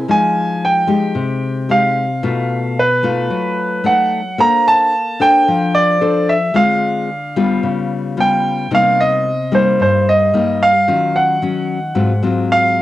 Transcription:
0.08 1.14 F3 medium
0.08 0.85 G#3 medium
0.08 0.85 D#4 soft
0.08 0.65 G#5 medium
0.65 1.74 G5 medium
0.87 1.65 G#3 medium
0.87 1.65 D#4 medium
0.87 1.65 G4 medium
1.15 2.21 C3 medium
1.69 2.04 G#3 soft
1.69 2.04 D#4 medium
1.69 2.05 G4 medium
1.69 2.82 F5 medium
2.23 3.29 B2 medium
2.23 2.77 A3 soft
2.23 2.77 D#4 soft
2.23 2.77 F4 medium
2.79 3.90 B4 medium
3.03 3.81 A3 medium
3.03 3.81 D#4 medium
3.03 3.81 F4 medium
3.30 4.36 F#3 medium
3.84 4.20 A3 medium
3.84 4.20 D#4 medium
3.84 4.42 F#5 medium
4.38 5.44 A#3 medium
4.38 4.93 D4 medium
4.38 4.93 A4 medium
4.38 4.93 C5 medium
4.38 4.68 A#5 loud
4.68 5.23 A5 loud
5.20 5.97 D4 medium
5.20 5.97 A4 medium
5.20 5.97 C5 medium
5.20 5.77 G5 loud
5.48 6.53 F3 medium
5.75 6.30 D5 loud
6.01 6.36 D4 medium
6.01 6.36 A4 medium
6.01 6.37 C5 medium
6.29 6.57 E5 medium
6.54 7.61 D3 medium
6.54 7.09 G#3 medium
6.54 7.09 C4 soft
6.54 7.09 F4 medium
6.54 7.60 F5 medium
7.36 8.13 G3 medium
7.36 8.13 B3 medium
7.36 8.14 F4 medium
7.63 8.69 C#3 medium
8.17 8.67 G3 soft
8.17 8.67 B3 medium
8.17 8.67 F4 medium
8.17 8.70 G5 medium
8.71 9.77 C3 medium
8.71 9.25 G3 medium
8.71 9.25 A#3 medium
8.71 9.25 D#4 medium
8.71 9.01 F5 medium
9.00 9.55 D#5 medium
9.52 10.29 G3 medium
9.52 10.29 A#3 medium
9.52 10.30 D#4 medium
9.52 9.80 C5 medium
9.80 10.85 G2 medium
9.80 10.09 C5 medium
10.09 10.64 D#5 medium
10.34 10.70 G3 medium
10.34 10.70 A#3 soft
10.34 10.71 D#4 medium
10.63 11.17 F5 medium
10.88 11.93 D#3 medium
10.88 11.38 F#3 medium
10.88 11.38 C#4 soft
10.88 11.38 F4 medium
11.16 12.20 F#5 medium
11.42 11.78 F#3 soft
11.42 11.79 C#4 medium
11.95 12.82 G#2 medium
11.95 12.12 F#3 medium
11.95 12.12 C4 soft
11.95 12.12 F4 medium
12.23 12.82 F#3 medium
12.23 12.82 C4 soft
12.23 12.82 F4 medium
12.52 12.82 F5 loud

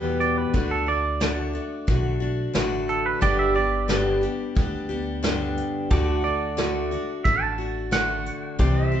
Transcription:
0.00 0.44 E2 medium
0.00 0.54 E2 medium
0.00 0.54 B2 medium
0.00 0.53 E3 medium
0.00 0.54 G3 medium
0.00 0.55 B3 medium
0.00 0.55 G4 medium
0.00 0.18 B4 loud
0.20 0.38 D5 medium
0.20 closed hi-hat medium
0.38 0.70 B4 medium
0.54 1.57 D2 medium
0.54 0.88 D3 medium
0.54 0.88 A3 medium
0.54 0.87 D4 medium
0.54 0.85 F#4 medium
0.54 kick loud
0.54 closed hi-hat medium
0.71 0.88 A4 medium
0.86 1.20 A3 soft
0.86 1.21 D4 soft
0.86 1.21 F#4 soft
0.86 2.18 D5 medium
1.20 1.55 D3 medium
1.20 1.55 A3 medium
1.20 1.54 D4 medium
1.20 1.52 F#4 medium
1.20 snare loud
1.20 closed hi-hat medium
1.53 1.87 A3 soft
1.53 1.88 D4 soft
1.53 1.88 F#4 soft
1.53 closed hi-hat medium
1.87 2.45 B1 medium
1.87 2.21 D3 medium
1.87 2.22 A3 medium
1.87 2.21 D4 medium
1.87 2.19 F#4 medium
1.87 kick loud
1.87 closed hi-hat medium
2.20 2.53 A3 medium
2.20 2.54 D4 medium
2.20 2.54 F#4 medium
2.54 3.12 A1 medium
2.54 3.20 D3 medium
2.54 3.22 A3 medium
2.54 3.22 D4 medium
2.54 3.23 F#4 medium
2.54 snare loud
2.54 closed hi-hat medium
2.89 3.06 A4 medium
2.89 closed hi-hat medium
3.06 3.22 B4 medium
3.21 4.25 G1 medium
3.21 3.55 G2 medium
3.21 3.56 D3 medium
3.21 3.56 G3 medium
3.21 3.56 B3 medium
3.21 3.55 D4 medium
3.21 5.88 G4 medium
3.21 3.53 G4 medium
3.21 5.89 B4 medium
3.21 3.39 D5 medium
3.21 5.89 D5 medium
3.21 kick loud
3.21 closed hi-hat medium
3.39 3.55 E5 medium
3.55 3.87 G3 soft
3.55 3.88 B3 soft
3.55 3.88 D4 soft
3.55 3.89 G4 medium
3.55 4.21 D5 medium
3.88 4.22 G2 medium
3.88 4.23 D3 medium
3.88 4.23 G3 medium
3.88 4.22 B3 medium
3.88 4.21 D4 medium
3.88 4.20 G4 medium
3.88 snare loud
3.88 closed hi-hat medium
4.21 4.54 G3 soft
4.21 4.55 B3 soft
4.21 4.56 D4 medium
4.21 4.56 G4 soft
4.21 closed hi-hat medium
4.55 5.60 D2 medium
4.55 4.90 G3 medium
4.55 4.90 B3 medium
4.55 4.89 D4 medium
4.55 4.88 G4 medium
4.55 kick loud
4.55 closed hi-hat medium
4.89 5.22 G3 medium
4.89 5.23 B3 medium
4.89 5.23 D4 medium
4.89 5.23 G4 medium
5.23 5.90 G2 medium
5.23 5.89 D3 medium
5.23 5.90 G3 medium
5.23 5.91 B3 medium
5.23 5.91 D4 medium
5.23 5.91 G4 medium
5.23 snare loud
5.23 closed hi-hat medium
5.58 closed hi-hat medium
5.91 6.94 D2 medium
5.91 6.24 D3 medium
5.91 6.25 A3 medium
5.91 6.24 D4 medium
5.91 6.23 F#4 medium
5.91 6.11 G4 medium
5.91 8.57 A4 medium
5.91 8.58 D5 medium
5.91 kick loud
5.91 closed hi-hat medium
6.11 8.57 F#4 medium
6.24 6.57 A3 soft
6.24 6.57 D4 soft
6.24 6.58 F#4 soft
6.24 7.22 D5 medium
6.57 6.91 D3 medium
6.57 6.91 A3 medium
6.57 6.92 D4 medium
6.57 6.90 F#4 medium
6.57 snare loud
6.57 closed hi-hat medium
6.91 7.24 A3 soft
6.91 7.25 D4 soft
6.91 7.25 F#4 medium
6.91 closed hi-hat medium
7.24 8.28 A1 medium
7.24 7.58 D3 medium
7.24 7.59 A3 medium
7.24 7.59 D4 medium
7.24 7.57 F#4 medium
7.24 7.42 E5 medium
7.24 kick loud
7.24 closed hi-hat medium
7.42 7.91 A5 medium
7.58 7.91 A3 soft
7.58 7.92 D4 soft
7.58 7.92 F#4 medium
7.91 8.59 D3 medium
7.91 8.59 A3 medium
7.91 8.60 D4 medium
7.91 8.60 F#4 medium
7.91 9.00 F#5 loud
7.91 snare loud
7.91 closed hi-hat medium
8.26 closed hi-hat medium
8.59 9.00 C2 medium
8.59 8.92 C3 medium
8.59 8.93 E3 medium
8.59 8.93 G3 medium
8.59 8.92 C4 medium
8.59 9.00 G4 medium
8.59 8.91 G4 medium
8.59 9.00 C5 medium
8.59 8.87 D5 medium
8.59 kick loud
8.59 closed hi-hat medium
8.87 9.00 E5 medium
8.92 9.00 G3 soft
8.92 9.00 C4 medium
8.92 9.00 G4 medium

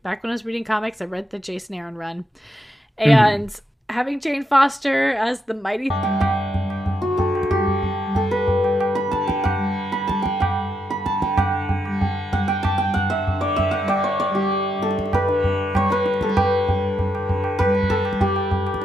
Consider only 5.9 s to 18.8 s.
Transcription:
5.90 6.55 G2 medium
5.90 7.06 D3 medium
5.90 6.05 G3 medium
5.90 6.34 A4 medium
5.90 6.41 B4 medium
5.90 7.68 D5 medium
5.90 7.69 E5 medium
5.90 6.09 F#5 medium
5.90 7.72 A5 medium
6.03 7.56 G3 medium
6.03 6.26 G5 medium
6.03 tabla na medium
6.20 7.57 F#5 medium
6.20 tabla na loud
6.20 tabla ge medium
6.54 8.56 G2 medium
6.54 tabla tin medium
6.54 tabla ge medium
6.70 tabla na medium
6.86 tabla tin medium
6.86 tabla ge medium
7.02 7.57 F#4 medium
7.06 9.06 D3 medium
7.18 8.16 A4 medium
7.18 tabla tin medium
7.18 tabla ge medium
7.35 tabla na medium
7.43 tabla ke medium
7.51 9.50 G4 medium
7.51 tabla na medium
7.51 tabla ge medium
7.56 8.07 G3 medium
7.67 tabla ge medium
7.83 tabla tin medium
7.83 tabla ge medium
8.07 9.56 G3 medium
8.15 11.08 A4 medium
8.15 tabla tin medium
8.15 tabla ge medium
8.31 11.06 B4 medium
8.48 tabla tin medium
8.48 tabla ge medium
8.57 10.55 G2 medium
8.64 tabla na medium
8.80 tabla na medium
8.95 9.92 B5 medium
8.95 tabla te medium
9.07 11.05 D3 medium
9.11 10.07 A5 medium
9.11 tabla ke medium
9.27 9.50 G5 medium
9.27 tabla ke medium
9.44 10.28 F#5 medium
9.44 tabla na medium
9.44 tabla ge medium
9.56 10.07 G3 medium
9.92 10.90 B5 medium
9.92 tabla te medium
10.07 11.87 G3 medium
10.07 11.05 A5 medium
10.07 tabla ke medium
10.22 10.46 G5 medium
10.22 tabla ke medium
10.40 11.28 F#5 medium
10.40 tabla na medium
10.40 tabla ge medium
10.56 12.84 G2 medium
10.90 12.72 B5 medium
10.90 tabla te medium
11.05 11.38 D3 medium
11.05 12.62 A5 medium
11.05 tabla ke medium
11.22 11.44 G5 medium
11.22 tabla ke medium
11.37 13.33 D3 medium
11.37 12.32 F#5 medium
11.37 tabla na loud
11.37 tabla ge loud
11.69 tabla tin medium
11.69 tabla ge medium
11.85 12.35 G3 medium
11.85 tabla na medium
12.01 tabla tin medium
12.01 tabla ge medium
12.33 13.82 G3 medium
12.33 12.54 F#5 medium
12.33 tabla tin medium
12.33 tabla ge medium
12.48 12.78 G5 loud
12.48 tabla na medium
12.63 14.56 A5 loud
12.63 tabla na medium
12.63 tabla ge medium
12.78 13.00 G5 loud
12.84 14.78 G2 medium
12.94 13.71 F#5 loud
12.94 tabla tin medium
12.94 tabla ge medium
13.10 13.56 E5 medium
13.27 tabla tin medium
13.27 tabla ge medium
13.33 15.26 D3 medium
13.41 13.88 D5 medium
13.56 15.87 E5 loud
13.56 tabla tin medium
13.56 tabla ge medium
13.71 14.41 F#5 medium
13.71 tabla na medium
13.82 14.30 G3 medium
13.88 14.10 D5 loud
13.88 tabla na medium
14.04 14.26 C#5 medium
14.20 15.82 D5 medium
14.20 tabla tin medium
14.30 15.73 G3 medium
14.35 17.49 G4 medium
14.52 tabla tin medium
14.78 16.68 G2 medium
14.82 16.22 A4 medium
14.82 tabla te medium
14.91 tabla te medium
14.99 tabla ke medium
15.06 tabla te medium
15.13 15.91 B4 medium
15.13 tabla na medium
15.13 tabla ge medium
15.27 17.17 D3 medium
15.27 tabla te medium
15.44 tabla tin medium
15.44 tabla ge medium
15.73 16.22 G3 medium
15.73 18.32 C#5 loud
15.73 tabla na medium
15.73 tabla ge medium
15.91 16.36 B4 loud
15.91 tabla te medium
16.06 tabla te medium
16.14 tabla te medium
16.21 17.64 G3 medium
16.21 17.89 A4 medium
16.21 tabla ke medium
16.29 tabla te medium
16.37 17.58 B4 medium
16.37 tabla na loud
16.37 tabla ge loud
16.69 18.58 G2 medium
16.69 tabla tin medium
16.69 tabla ge medium
16.99 tabla tin medium
16.99 tabla ge medium
17.15 18.84 D3 medium
17.15 tabla na medium
17.29 tabla tin medium
17.29 tabla ge medium
17.44 tabla na medium
17.59 18.84 B4 loud
17.59 tabla na medium
17.59 tabla ge medium
17.64 18.12 G3 medium
17.75 tabla te medium
17.83 tabla ge medium
17.90 18.84 A4 loud
17.90 tabla tin medium
17.90 tabla ge medium
18.05 tabla na medium
18.12 18.84 G3 medium
18.12 tabla ke medium
18.21 18.84 G4 medium
18.21 tabla tin medium
18.21 tabla ge medium
18.36 tabla na medium
18.51 tabla tin medium
18.51 tabla ge medium
18.58 18.84 G2 medium
18.67 tabla na medium
18.74 tabla ke medium

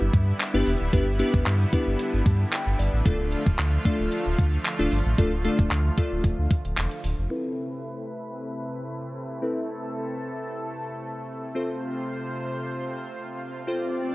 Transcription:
0.00 0.10 G1 loud
0.00 7.26 D3 medium
0.00 3.02 G3 medium
0.00 3.02 B3 medium
0.00 3.02 E4 medium
0.14 0.33 G2 loud
0.14 kick loud
0.14 closed hi-hat medium
0.40 clap loud
0.40 closed hi-hat medium
0.54 0.63 G1 loud
0.54 0.72 B3 loud
0.54 0.72 D4 medium
0.54 0.72 E4 medium
0.54 0.72 G4 medium
0.54 0.72 B4 loud
0.67 0.77 E1 loud
0.67 open hi-hat medium
0.81 0.90 D1 medium
0.93 1.23 G1 loud
0.93 1.06 B3 medium
0.93 1.06 D4 medium
0.93 1.06 E4 medium
0.93 1.06 G4 medium
0.93 1.06 B4 loud
0.93 kick loud
0.93 closed hi-hat loud
1.19 1.44 B3 medium
1.19 1.44 D4 medium
1.19 1.44 E4 medium
1.19 1.44 G4 medium
1.19 1.44 B4 loud
1.19 closed hi-hat medium
1.34 1.43 G1 medium
1.34 kick loud
1.46 1.66 G2 loud
1.46 clap loud
1.46 closed hi-hat loud
1.73 2.21 B3 medium
1.73 2.21 D4 medium
1.73 2.21 E4 medium
1.73 2.21 G4 medium
1.73 2.21 B4 loud
1.73 kick medium
1.73 closed hi-hat medium
1.87 1.96 G1 loud
1.99 closed hi-hat medium
2.14 2.23 G1 loud
2.26 2.45 G2 loud
2.26 2.51 A5 medium
2.26 kick loud
2.26 closed hi-hat medium
2.53 2.77 G5 medium
2.53 clap loud
2.53 closed hi-hat medium
2.67 2.76 G1 loud
2.79 2.89 G1 loud
2.79 3.04 D5 medium
2.79 open hi-hat medium
2.93 3.02 A1 medium
3.05 3.35 D1 loud
3.05 7.27 F3 medium
3.05 3.42 A3 medium
3.05 7.26 A3 medium
3.05 3.42 D4 medium
3.05 3.42 F4 medium
3.05 7.26 F4 medium
3.05 3.42 A4 medium
3.05 3.42 D5 loud
3.05 kick loud
3.05 closed hi-hat loud
3.32 closed hi-hat medium
3.46 3.55 D1 loud
3.46 kick loud
3.59 3.78 D2 loud
3.59 clap loud
3.59 closed hi-hat loud
3.85 4.28 A3 medium
3.85 4.28 D4 medium
3.85 4.28 F4 medium
3.85 4.28 A4 medium
3.85 4.28 D5 loud
3.85 kick medium
3.85 closed hi-hat medium
3.99 4.09 D1 loud
4.12 closed hi-hat medium
4.26 4.35 D1 loud
4.38 4.58 D2 loud
4.38 kick loud
4.38 closed hi-hat medium
4.65 clap loud
4.65 closed hi-hat medium
4.79 4.88 D1 medium
4.79 4.96 A3 loud
4.79 4.96 D4 medium
4.79 4.97 F4 medium
4.79 4.97 A4 medium
4.79 4.97 D5 loud
4.92 5.02 G1 loud
4.92 open hi-hat medium
5.06 5.15 A1 loud
5.18 5.48 D1 loud
5.18 5.31 A3 medium
5.18 5.31 D4 medium
5.18 5.31 F4 medium
5.18 5.31 A4 medium
5.18 5.31 D5 loud
5.18 kick loud
5.18 closed hi-hat loud
5.45 5.69 A3 medium
5.45 5.69 D4 medium
5.45 5.69 F4 medium
5.45 5.69 A4 medium
5.45 5.69 D5 loud
5.45 closed hi-hat medium
5.59 5.68 D1 medium
5.59 kick loud
5.71 5.91 D2 loud
5.71 clap loud
5.71 closed hi-hat loud
5.97 6.46 A3 medium
5.97 6.46 D4 medium
5.97 6.46 F4 medium
5.97 6.46 A4 medium
5.97 6.46 D5 loud
5.97 kick medium
5.97 closed hi-hat medium
6.12 6.21 D1 loud
6.24 6.34 D1 loud
6.24 kick medium
6.24 closed hi-hat medium
6.39 6.48 D2 medium
6.51 kick loud
6.51 closed hi-hat medium
6.65 6.74 D1 medium
6.65 closed hi-hat medium
6.77 6.88 E1 medium
6.77 clap loud
6.77 closed hi-hat medium
6.91 closed hi-hat soft
7.04 7.14 D1 loud
7.04 open hi-hat medium
7.18 7.27 F1 medium
7.30 11.51 C3 medium
7.30 14.15 A3 medium
7.30 9.39 C4 medium
7.30 9.39 E4 medium
7.30 11.51 E4 medium
7.30 9.39 A4 medium
7.30 9.41 B4 medium
7.30 9.39 B4 medium
9.42 11.51 C4 medium
9.42 11.51 E4 medium
9.42 11.51 A4 medium
9.42 11.53 A4 medium
9.42 11.51 B4 medium
11.55 14.15 C3 medium
11.55 13.63 C4 medium
11.55 13.64 F4 medium
11.55 14.15 F4 medium
11.55 13.64 A4 medium
11.55 13.66 C5 medium
11.55 13.64 C5 medium
11.55 swell medium
13.67 14.15 C4 medium
13.67 14.15 F4 medium
13.67 14.15 A4 medium
13.67 14.15 C5 medium
13.67 14.15 D5 medium

